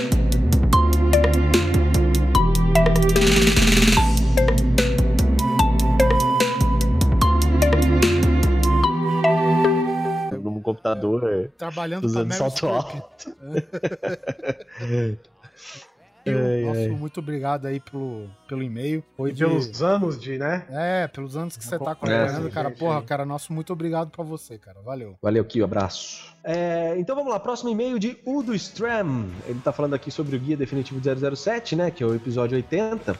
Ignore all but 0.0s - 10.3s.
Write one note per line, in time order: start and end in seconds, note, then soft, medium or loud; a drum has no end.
0.00 0.69 B2 medium
0.00 0.69 C3 medium
0.00 0.69 A3 medium
0.00 0.73 B4 medium
0.00 0.73 C5 medium
0.00 0.73 A5 loud
0.12 0.44 A1 loud
0.12 closed hi-hat medium
0.32 closed hi-hat medium
0.43 0.52 E2 loud
0.52 0.63 C2 loud
0.52 closed hi-hat loud
0.63 0.72 A1 loud
0.73 1.55 D2 loud
0.73 2.33 D3 medium
0.73 2.33 C4 medium
0.73 2.33 F4 medium
0.73 2.35 C6 loud
0.73 closed hi-hat medium
0.93 closed hi-hat medium
1.13 2.35 D5 medium
1.13 closed hi-hat medium
1.24 cross-stick loud
1.34 closed hi-hat medium
1.54 1.73 F2 loud
1.54 2.35 F4 medium
1.54 snare loud
1.54 closed hi-hat medium
1.74 1.94 D2 loud
1.74 closed hi-hat medium
1.94 2.33 C2 loud
1.94 closed hi-hat medium
2.15 closed hi-hat loud
2.35 3.28 E1 loud
2.35 7.17 B2 medium
2.35 3.95 E3 medium
2.35 3.95 G4 medium
2.35 3.97 B5 loud
2.35 closed hi-hat medium
2.55 closed hi-hat medium
2.75 3.97 E5 medium
2.75 closed hi-hat medium
2.86 cross-stick loud
2.96 cross-stick medium
2.96 closed hi-hat medium
3.02 closed hi-hat medium
3.09 closed hi-hat medium
3.16 3.97 G4 medium
3.16 snare medium
3.16 closed hi-hat medium
3.21 snare medium
3.27 3.55 G1 loud
3.27 snare medium
3.31 snare medium
3.36 snare medium
3.36 closed hi-hat medium
3.42 snare medium
3.42 closed hi-hat medium
3.47 snare medium
3.47 closed hi-hat medium
3.52 snare medium
3.56 3.95 E1 loud
3.56 snare loud
3.56 closed hi-hat medium
3.62 snare medium
3.67 snare loud
3.72 snare medium
3.77 snare loud
3.77 closed hi-hat loud
3.82 snare medium
3.88 snare loud
3.92 snare loud
3.97 4.94 A1 loud
3.97 7.18 C3 medium
3.97 7.18 A3 medium
3.97 5.58 A5 loud
3.97 crash medium
4.17 closed hi-hat medium
4.37 5.98 C5 medium
4.37 closed hi-hat medium
4.48 cross-stick loud
4.58 closed hi-hat medium
4.78 6.39 B4 medium
4.78 snare loud
4.78 closed hi-hat medium
4.98 5.18 A1 loud
4.98 closed hi-hat medium
5.19 5.38 C2 loud
5.19 closed hi-hat medium
5.39 5.58 B5 medium
5.39 closed hi-hat loud
5.59 6.18 A1 loud
5.59 7.21 A5 loud
5.59 closed hi-hat medium
5.79 5.99 A5 medium
5.79 closed hi-hat medium
6.00 7.21 C5 medium
6.00 6.77 B5 medium
6.00 closed hi-hat medium
6.10 cross-stick medium
6.20 closed hi-hat medium
6.40 7.21 B4 medium
6.40 snare loud
6.40 closed hi-hat medium
6.61 6.93 A1 loud
6.61 closed hi-hat medium
6.81 closed hi-hat medium
6.92 7.01 E2 loud
7.01 7.11 C2 loud
7.01 closed hi-hat loud
7.12 7.21 A1 loud
7.21 8.04 D2 loud
7.21 8.82 D3 medium
7.21 8.82 C4 medium
7.21 8.82 F4 medium
7.21 8.84 C6 loud
7.21 closed hi-hat medium
7.42 closed hi-hat medium
7.62 8.84 D5 medium
7.62 closed hi-hat medium
7.73 cross-stick medium
7.82 closed hi-hat medium
8.02 8.22 F2 loud
8.02 8.84 F4 medium
8.02 snare loud
8.02 closed hi-hat medium
8.23 8.42 D2 loud
8.23 closed hi-hat medium
8.43 8.82 C2 loud
8.43 closed hi-hat medium
8.63 8.83 C6 medium
8.63 closed hi-hat loud
8.83 10.31 E3 medium
8.83 10.31 B3 medium
8.83 10.31 G4 medium
8.83 10.31 B5 loud
9.04 9.23 B5 medium
9.24 10.31 E5 medium
9.24 9.81 A5 medium
9.64 10.31 G4 medium
9.85 10.31 G5 medium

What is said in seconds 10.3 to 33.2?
num, computador, Trabalhando usando salto alto. Ai, nosso muito obrigado aí pelo, pelo e-mail. Foi E de- pelos anos de, né? É, pelos anos que você tá acompanhando, acompanhando, cara. gente, Porra, aí. cara, nosso muito obrigado pra você, cara. Valeu. Valeu, Kio, abraço. É, então vamos lá, próximo e-mail de Udo Stram. Ele tá falando aqui sobre o Guia Definitivo de 007, né? Que é o episódio 80.